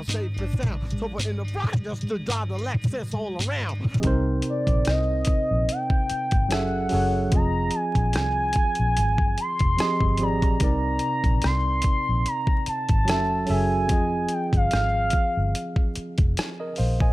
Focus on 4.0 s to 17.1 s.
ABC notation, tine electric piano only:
X:1
M:4/4
L:1/16
Q:"Swing 16ths" 1/4=73
K:Fdor
V:1 name="Tine electric piano"
[C,CEBc]8 z4 [^F,^CA=A=e]2 [F,C_A=A^c]2 | [F,CFAe]8 z4 [F,CGAe]2 [F,CGAd]2 | [C,CEBd]8 z4 [^F,^C^F=A=e]2 [F,C_A=Ae]2 | [F,CFAe]8 z4 z [Be] [cf] [ea] |]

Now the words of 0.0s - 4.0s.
safe and sound. Sober in the front just to drive the Lexus all around.